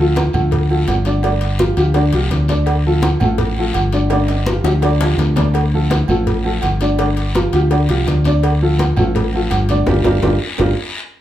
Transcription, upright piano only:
0.00 0.29 F3 medium
0.00 0.29 F4 medium
0.00 0.29 A4 medium
0.35 0.64 F3 medium
0.35 0.64 F4 medium
0.35 0.64 A4 medium
0.70 0.99 F3 medium
0.70 0.99 F4 medium
0.70 1.00 A4 medium
1.06 1.21 D3 medium
1.06 1.21 D4 medium
1.06 1.21 D5 medium
1.24 1.53 D3 medium
1.24 1.53 D4 medium
1.24 1.53 D5 medium
1.59 1.74 F3 medium
1.59 1.74 F4 medium
1.59 1.74 G4 medium
1.78 1.92 F3 medium
1.78 1.92 F4 medium
1.78 1.93 G4 medium
1.96 2.10 D3 medium
1.96 2.10 D4 medium
1.96 2.10 D5 medium
2.13 2.43 F3 medium
2.13 2.43 F4 medium
2.13 2.43 G4 medium
2.49 2.79 D3 medium
2.49 2.79 D4 medium
2.49 2.79 D5 medium
2.86 3.15 F3 medium
2.86 3.15 F4 medium
2.86 3.16 A4 medium
3.22 3.51 F3 medium
3.22 3.51 F4 medium
3.22 3.52 A4 medium
3.59 3.87 F3 medium
3.59 3.88 F4 medium
3.59 3.88 A4 medium
3.93 4.08 D3 medium
3.93 4.08 D4 medium
3.93 4.09 D5 medium
4.12 4.41 D3 medium
4.12 4.41 D4 medium
4.12 4.41 D5 medium
4.48 4.63 F3 medium
4.48 4.63 F4 medium
4.48 4.63 G4 medium
4.67 4.81 F3 medium
4.67 4.81 F4 medium
4.67 4.81 G4 medium
4.84 4.98 D3 medium
4.84 4.99 D4 medium
4.84 4.98 D5 medium
5.03 5.32 F3 medium
5.03 5.32 F4 medium
5.03 5.32 G4 medium
5.37 5.67 D3 medium
5.37 5.67 D4 medium
5.37 5.67 D5 medium
5.74 6.03 F3 medium
5.74 6.03 F4 medium
5.74 6.03 A4 medium
6.09 6.39 F3 medium
6.09 6.39 F4 medium
6.09 6.39 A4 medium
6.45 6.74 F3 medium
6.45 6.75 F4 medium
6.45 6.75 A4 medium
6.81 6.96 D3 medium
6.81 6.96 D4 medium
6.81 6.96 D5 medium
7.00 7.29 D3 medium
7.00 7.29 D4 medium
7.00 7.29 D5 medium
7.35 7.50 F3 medium
7.35 7.50 F4 medium
7.35 7.50 G4 medium
7.54 7.68 F3 medium
7.54 7.68 F4 medium
7.54 7.69 G4 medium
7.72 7.86 D3 medium
7.72 7.86 D4 medium
7.72 7.87 D5 medium
7.90 8.19 F3 medium
7.90 8.19 F4 medium
7.90 8.19 G4 medium
8.26 8.55 D3 medium
8.26 8.56 D4 medium
8.26 8.56 D5 medium
8.62 8.92 F3 medium
8.62 8.91 F4 medium
8.62 8.92 A4 medium
8.98 9.28 F3 medium
8.98 9.28 F4 medium
8.98 9.28 A4 medium
9.35 9.64 F3 medium
9.35 9.64 F4 medium
9.35 9.64 A4 medium
9.71 9.85 D3 medium
9.71 9.85 D4 medium
9.71 9.85 D5 medium
9.88 10.00 D4 loud
9.88 10.00 F4 medium
9.88 10.00 G4 medium
10.06 10.17 D4 loud
10.06 10.17 F4 loud
10.06 10.17 G4 loud
10.24 10.35 D4 loud
10.24 10.35 F4 loud
10.24 10.35 G4 medium
10.60 10.71 D4 medium
10.60 10.71 F4 loud
10.60 10.71 G4 medium

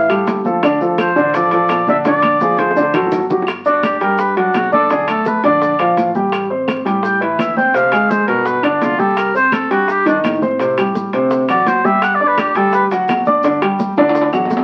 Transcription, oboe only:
0.00 0.42 F5 medium
1.00 1.37 C5 medium
1.35 1.88 D5 loud
1.89 1.97 E5 loud
2.07 2.61 D5 loud
2.59 3.12 C5 medium
3.66 3.86 F#4 medium
3.84 4.01 G4 medium
4.03 4.22 A#4 medium
4.20 4.37 B4 medium
4.38 4.58 D4 medium
4.57 4.73 F#4 medium
4.73 4.93 A4 loud
4.92 5.09 G#4 medium
5.10 5.29 A4 medium
5.28 5.44 B4 medium
5.45 5.94 D5 loud
7.05 7.21 G5 medium
7.22 7.42 B4 medium
7.40 7.57 E5 medium
7.57 7.77 G5 loud
7.75 8.12 F5 loud
8.11 8.27 C5 medium
8.27 8.47 A#4 loud
8.46 8.65 B4 medium
8.64 8.85 D4 medium
8.84 9.01 F4 medium
9.00 9.20 A4 medium
9.18 9.35 A#4 medium
9.36 9.55 C5 loud
9.54 9.71 A4 medium
9.72 9.92 F#4 loud
9.91 10.07 G4 loud
10.08 10.18 D4 medium
11.50 11.69 D5 loud
11.68 11.87 C5 loud
11.86 12.05 E5 loud
12.03 12.16 F#5 loud
12.15 12.29 D5 medium
12.28 12.41 B4 medium
12.40 12.58 G4 medium
12.57 12.74 A4 medium
12.74 12.85 B4 medium

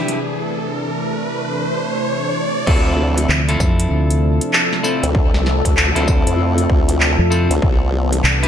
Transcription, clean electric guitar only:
0.00 0.18 D4 medium
0.00 0.18 E4 medium
0.00 0.18 G4 medium
0.00 0.17 B4 medium
2.67 3.41 C4 loud
2.67 3.41 E4 medium
2.67 3.41 F4 loud
2.67 3.41 A4 loud
3.48 4.81 C4 medium
3.48 4.81 E4 medium
3.48 4.81 F4 medium
3.48 4.81 A4 medium
4.83 5.05 C4 medium
4.83 5.05 E4 medium
4.83 5.05 F4 medium
4.83 5.05 A4 medium
5.95 7.28 C4 medium
5.95 7.28 E4 medium
5.95 7.28 F4 medium
5.95 7.28 A4 medium
7.30 7.52 C4 medium
7.30 7.52 E4 medium
7.30 7.52 F4 medium
7.30 7.52 A4 medium
8.43 8.47 D4 medium
8.43 8.47 E4 medium
8.43 8.47 G4 medium
8.43 8.47 B4 medium

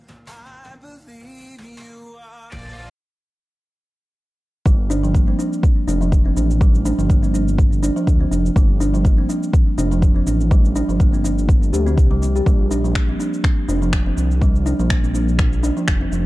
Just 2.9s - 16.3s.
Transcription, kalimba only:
4.66 4.78 G3 medium
4.90 5.02 D4 loud
5.03 5.13 F3 loud
5.14 5.27 A#3 medium
5.28 5.34 C4 medium
5.39 5.51 D4 medium
5.88 6.00 D4 medium
6.01 6.11 F3 loud
6.26 6.31 C4 medium
6.37 6.49 D4 medium
6.61 6.73 G3 loud
6.85 6.97 D4 medium
6.99 7.09 F3 medium
7.10 7.22 A#3 medium
7.23 7.29 C4 medium
7.34 7.46 D4 medium
7.83 7.95 D4 medium
7.96 8.06 F3 medium
8.21 8.27 C4 medium
8.31 8.44 D4 medium
8.56 8.68 G3 loud
8.80 8.93 D4 loud
8.94 9.04 F3 medium
9.05 9.18 A#3 medium
9.18 9.24 C4 medium
9.29 9.41 D4 medium
9.78 9.90 D4 loud
9.91 10.01 F3 loud
10.16 10.22 C4 medium
10.27 10.39 D4 medium
10.51 10.63 G3 loud
10.76 10.88 D4 medium
10.89 10.99 F3 medium
11.00 11.13 A#3 medium
11.13 11.19 C4 medium
11.24 11.36 D4 medium
11.73 11.85 G4 medium
11.87 11.97 C4 loud
12.11 12.21 G3 loud
12.22 12.29 G3 medium
12.36 12.41 G4 medium
12.46 12.58 G3 loud
12.71 12.83 D4 medium
12.84 12.94 F3 medium
13.09 13.15 C4 medium
13.20 13.32 D4 medium
13.69 13.81 D4 medium
13.82 13.92 F3 medium
14.06 14.12 C4 medium
14.17 14.30 F3 medium
14.42 14.54 G3 loud
14.66 14.78 D4 loud
14.80 14.89 F3 loud
14.90 15.03 A#3 medium
15.04 15.10 C4 medium
15.15 15.27 D4 medium
15.63 15.75 D4 medium
15.77 15.87 F3 loud
16.01 16.07 C4 medium
16.12 16.25 F3 medium

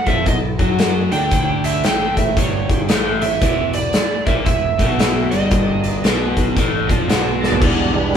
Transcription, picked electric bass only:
0.07 0.26 F2 medium
0.27 0.57 B1 medium
0.59 1.08 F#2 medium
1.13 1.81 D2 medium
1.85 2.34 A1 medium
2.37 2.86 G1 medium
2.90 3.21 A1 medium
3.24 3.41 A1 medium
3.42 3.73 E1 medium
3.76 3.94 E1 medium
4.27 4.46 A#1 medium
4.46 4.77 E1 medium
4.80 5.28 B1 medium
5.33 6.01 G1 medium
6.05 6.53 B1 medium
6.57 6.87 A1 medium
6.89 7.08 F2 medium
7.10 7.58 B1 medium
7.62 7.92 E1 medium
7.95 8.13 E1 medium

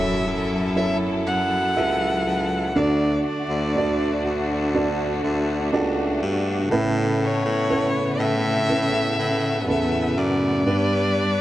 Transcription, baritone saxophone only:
0.00 0.23 F#2 medium
0.27 1.22 F#2 medium
1.27 1.73 F#2 medium
1.76 2.23 C#2 medium
2.26 2.72 C#2 medium
2.75 3.19 D2 medium
3.49 4.20 D2 medium
4.25 5.20 D2 medium
5.23 5.69 D2 medium
5.73 6.19 C#2 medium
6.22 6.68 G2 loud
6.71 7.41 A2 loud
7.45 7.89 A2 medium
8.19 9.14 A2 loud
9.19 9.69 A2 medium
9.68 10.13 E2 medium
10.17 10.63 F#2 medium
10.66 11.36 G2 medium

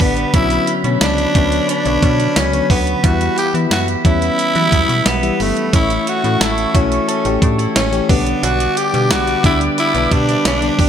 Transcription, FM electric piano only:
0.00 0.34 D3 medium
0.00 0.36 G3 medium
0.00 0.34 B3 medium
0.00 0.36 D4 medium
0.34 0.76 D3 medium
0.34 0.77 F#3 medium
0.34 0.77 B3 medium
0.34 0.77 C#4 medium
0.84 1.27 D3 medium
0.84 1.27 F#3 medium
0.84 1.27 B3 medium
0.84 1.28 C#4 medium
1.35 1.78 D3 medium
1.35 1.78 F#3 medium
1.35 1.78 B3 medium
1.35 1.78 C#5 medium
1.85 2.42 D3 medium
1.85 2.42 F#3 medium
1.85 2.42 B3 medium
1.85 2.43 C#5 medium
2.53 2.95 D3 medium
2.53 2.96 F#3 medium
2.53 2.96 B3 medium
2.53 2.96 C#5 medium
3.03 3.46 E3 medium
3.03 3.46 G3 medium
3.03 3.46 B3 medium
3.03 3.47 E4 medium
3.54 3.97 E3 medium
3.54 3.97 G3 medium
3.54 3.97 B3 medium
3.54 3.97 E4 medium
4.04 4.47 E3 medium
4.04 4.47 G3 medium
4.04 4.47 B3 medium
4.04 4.48 C#4 medium
4.55 5.12 E3 medium
4.55 4.62 F#3 medium
4.55 5.12 B3 medium
4.55 5.12 E4 medium
4.62 5.15 G3 medium
5.23 5.65 E3 medium
5.23 5.65 G3 medium
5.23 5.66 B3 medium
5.23 5.66 E4 medium
5.73 6.16 E3 medium
5.73 6.16 A3 medium
5.73 6.16 C#4 medium
5.73 6.16 E4 medium
6.23 6.66 E3 medium
6.23 6.66 A3 medium
6.23 6.67 C#4 medium
6.23 6.67 E4 medium
6.74 7.17 E3 medium
6.74 7.17 A3 medium
6.74 7.17 C#4 medium
6.74 7.17 F#4 medium
7.25 7.82 E3 medium
7.25 7.82 A3 medium
7.25 7.82 C#4 medium
7.25 7.82 G4 medium
7.92 8.09 E3 medium
7.92 8.09 A3 medium
7.92 8.09 C#4 medium
7.92 8.10 G4 medium
8.09 8.80 D3 medium
8.09 8.80 G3 medium
8.09 8.80 B3 medium
8.09 8.81 D4 medium
8.93 9.36 D3 medium
8.93 9.36 G3 medium
8.93 9.36 B3 medium
8.93 9.36 D4 medium
9.44 9.86 D3 medium
9.44 9.87 G3 medium
9.44 9.87 B3 medium
9.44 9.87 D4 medium
9.94 10.51 D3 medium
9.94 10.51 G3 medium
9.94 10.51 B3 medium
9.94 10.52 D4 medium
10.61 10.88 D3 medium
10.61 10.88 G3 medium
10.61 10.88 B3 medium
10.61 10.88 D4 medium

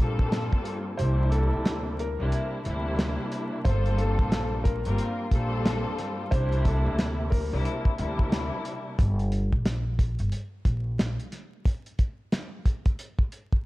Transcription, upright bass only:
0.00 0.48 A#1 medium
0.99 1.49 C2 loud
1.53 2.15 D2 medium
2.20 2.31 C2 medium
2.66 3.15 D2 medium
3.66 4.15 G1 loud
4.19 4.82 A#1 medium
4.86 4.98 G1 medium
5.32 5.82 A#1 medium
6.32 6.82 C2 loud
6.86 7.49 D2 medium
7.53 7.64 C2 medium
7.99 8.49 D2 medium
8.99 9.49 G1 loud
10.20 10.31 G1 medium
10.66 11.15 A#1 medium

